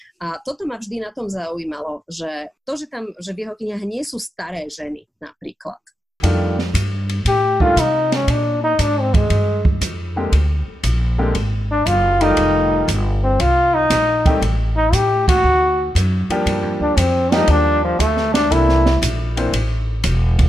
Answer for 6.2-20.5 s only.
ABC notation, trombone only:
X:1
M:4/4
L:1/8
Q:"Swing" 1/4=117
K:Fmix
V:1 name="Trombone"
z4 G F E _D | D E (3D C _A,- A, z3 | z4 z D F E- | E2 z C F E3 |
z E G _G3 z2 | z D C E D F, A, D | =E2 z6 |]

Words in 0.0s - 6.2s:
A toto ma vždy na tom zaujímalo, že to, že tam, že v jeho knihách nie sú staré ženy napríklad,